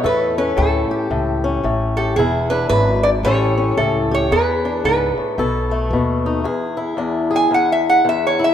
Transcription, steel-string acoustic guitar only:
Already playing: A3
0.03 A2 A4
0.38 C#4
0.57 A2
0.91 G4
1.11 A2
1.44 C#4
1.64 A2
1.98 G4
2.18 E2 E4
2.51 D4
2.71 F#2
3.03 G#2
3.25 A2 C#4 G4 A4
3.58 C#4
3.78 A2
4.11 G4
4.31 E2 G#4
4.65 D4
4.85 G#2
5.17 A2
5.38 B2 A4
5.71 A3
5.93 B2
6.26 D#4
6.44 E2 G#4
6.77 E4
6.97 E2 D4
7.31 G#4
7.51 E2
8.05 E2
8.39 E4

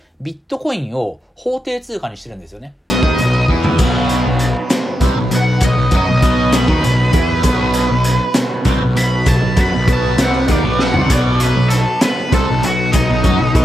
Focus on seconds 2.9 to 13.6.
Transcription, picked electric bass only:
Already playing: B1
3.03 D#2
3.18 B1
3.48 E2
3.79 B1
4.26 B1
5.00 C2
5.16 B1
5.31 B1
5.61 B1
5.78 B1
5.92 F#2
6.09 B1
6.23 B1
6.68 D#2
6.84 B1
7.13 E2
7.44 B1
7.91 B1
8.65 C2
8.81 B1
8.97 B1
9.27 B1
9.42 B1
9.57 F#2
9.72 B1
9.88 B1
10.18 C2
10.49 D#2
10.64 B1
10.96 C2
11.10 B1
11.56 B1
12.32 C2
12.49 B1
12.64 B1
12.94 B1
13.10 B1
13.24 F#2
13.39 B1
13.55 B1

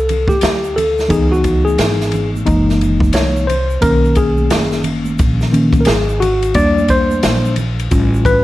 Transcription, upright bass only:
Already playing: C2
0.42 D2
1.10 C#2
1.78 G#1
2.47 F#1
3.15 C2
3.83 B1
4.52 F#1
5.19 A#1
5.87 G#1
6.55 E2
7.23 A#1
7.92 A1

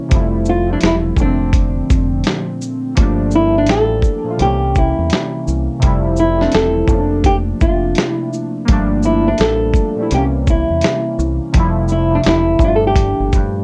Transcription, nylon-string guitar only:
0.49 F4
0.73 D4
0.85 E4
1.21 D4
3.35 E4
3.58 D4
3.70 A4
4.42 G4
4.78 E4
6.19 E4
6.41 D4
6.55 A4
7.26 G4
7.62 F4
8.09 E4
9.05 E4
9.28 D4
9.41 A4
10.15 G4
10.50 E4
11.92 E4
12.15 D4
12.28 E4
12.64 F4
12.76 A4
12.87 G4

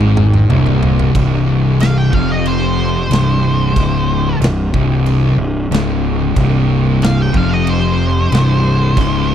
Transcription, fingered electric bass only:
Already playing: G#1
0.48 C1
1.15 C1
2.13 F1
3.10 C1
3.76 C#1
4.39 C1
4.74 C1
5.37 C1
5.71 C#1
6.36 C1
7.34 F1
8.31 C1
8.97 C#1

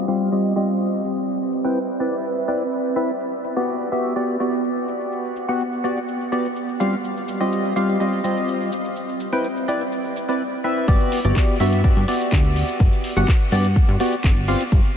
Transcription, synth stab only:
0.08 G3 C4 F4 G4 F5
0.32 G3 C4 F4 G4 D#5
0.56 G3 C4 F4 G4 D#5
1.64 C4 E4 B4 G5
2.00 C4 E4 B4 D5
2.48 C4 E4 B4 D5
2.96 C4 E4 B4 E5
3.57 B3 F#4 G4 D5
3.92 B3 F#4 G4 E5
4.16 B3 F#4 G4 D5
4.40 B3 F#4 G4 D5
5.49 B3 F#4 G4 F#5
5.84 B3 F#4 G4 D5
6.32 B3 F#4 G4 D5
6.80 G3 C4 F4 G4 F5
7.41 G3 C4 F4 G4 D#5
7.76 G3 C4 F4 G4 F5
8.00 G3 C4 F4 G4 D#5
8.24 G3 C4 F4 G4 D#5
9.33 C4 E4 B4 G5
9.68 C4 E4 B4 D5
10.29 C4 E4 B4 D5
10.64 C4 E4 B4 E5
10.88 B3 F#4 G4 D5
11.25 B3 F#4 G4 D5
11.60 B3 F#4 G4 E5
11.84 B3 F#4 G4 D5
12.08 B3 F#4 G4 D5
13.17 B3 F#4 G4 F#5
13.52 B3 F#4 G4 D5
14.00 B3 F#4 G4 D5
14.48 C4 F4 G4 F5

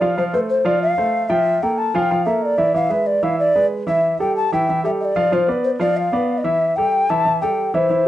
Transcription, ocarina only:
Already playing: D5
0.17 C5
0.34 B4
0.49 C5
0.66 D5
0.82 F5
1.29 E5
1.63 G5
1.78 A5
1.95 G#5
1.99 G5
2.25 E5
2.42 D5 D#5
2.75 F5
2.91 E5
3.07 D5
3.23 F5
3.39 D5
3.88 E5
4.20 G5
4.36 A5
4.53 G5
4.85 E5
5.00 D#5
5.05 D5
5.33 C5
5.64 C5
5.81 D5
5.97 F5
6.38 D#5
6.44 E5
6.76 G5
7.09 A5
7.41 G5
7.74 C5

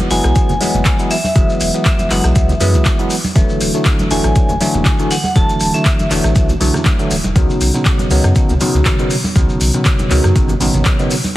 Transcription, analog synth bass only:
0.11 F#1
0.24 B1
0.49 F#1
0.74 F#1
1.36 F#1
1.61 E1
2.11 F#1
2.24 B1
2.36 C#2
2.61 F#2
2.74 C#2
3.36 E1
3.61 D1
4.11 E1
4.24 A1
4.49 E1
4.74 E1
5.36 E1
5.61 D1
6.11 E1
6.24 A1
6.36 B1
6.61 B1
7.11 D1
7.24 E1
7.36 C#2
7.61 B1
8.11 C#2
8.24 F#2
8.49 C#2
8.74 C#2
9.36 C#2
9.61 B1
10.11 C#2
10.24 F#2
10.36 G#1
10.61 G#1
10.74 G#1

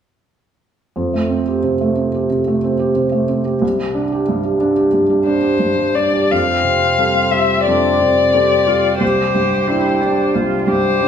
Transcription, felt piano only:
0.96 F2
1.14 A3
1.30 C4
1.47 G4
1.64 C3
1.81 A3
1.97 C4
2.14 G4
2.30 C3
2.48 A3
2.64 C4
2.79 G4
2.96 C3
3.12 A3
3.29 C4
3.45 G4
3.62 C2
3.78 G3
3.94 D4
4.12 G4
4.29 G2
4.44 G3
4.60 D4
4.76 G4
4.93 G2
5.09 G3
5.26 D4
5.42 G4
5.59 G2
5.77 G3
5.95 D4
6.13 G4
6.31 F2
6.64 C3
6.98 G3 C4 A4
7.33 G3
7.67 F2
8.01 C3
8.34 G3 C4 A4
8.67 G3
9.00 C2
9.35 G2
9.68 G3 D4 G4
10.02 G3
10.35 C2
10.67 G2
11.01 G3 D4 G4

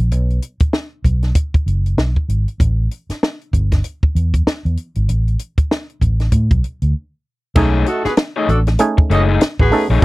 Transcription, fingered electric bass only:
0.00 A#1
0.12 B1
0.61 muted fingered electric bass stroke
1.05 B1
1.55 muted fingered electric bass stroke
1.66 F#1
1.97 B1
2.29 G#1
2.60 A1
3.09 muted fingered electric bass stroke
3.53 G1
4.03 muted fingered electric bass stroke
4.15 E2
4.47 muted fingered electric bass stroke
4.65 E2
4.96 G#1
5.09 A1
5.58 muted fingered electric bass stroke
6.01 A1
6.32 A2
6.51 B1
6.82 D2
7.56 B1
8.05 muted fingered electric bass stroke
8.49 A1
8.98 muted fingered electric bass stroke
9.10 F#1
9.59 A1
9.90 A#1

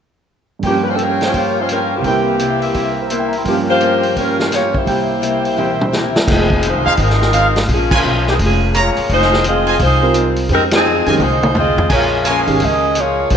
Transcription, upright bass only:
6.28 F1
6.75 C2
6.86 D#2
6.98 G#1
7.68 A#1
8.04 B1
8.39 F1
8.98 muted upright bass stroke
9.09 F1
9.80 C2
10.49 F2
11.07 F#2
11.19 C2
11.77 F2
11.90 A#1
12.48 G#1
12.60 C#2
13.31 A#1

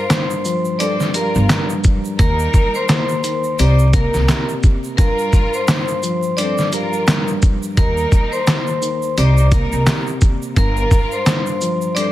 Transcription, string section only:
Already playing: G3 F4 A#4
0.80 C4 A4 C5
1.16 G3 F4 A#4
2.19 G3 D#4 A#4
3.59 G3 D#4 C5
3.95 G3 D#4 A#4
4.97 G3 F4 A#4
6.39 C4 A4 C5
6.73 G3 F4 A#4
7.78 G3 D#4 A#4
9.18 G3 D#4 C5
9.53 G3 D#4 A#4
10.57 G3 F4 A#4
11.96 C4 A4 C5

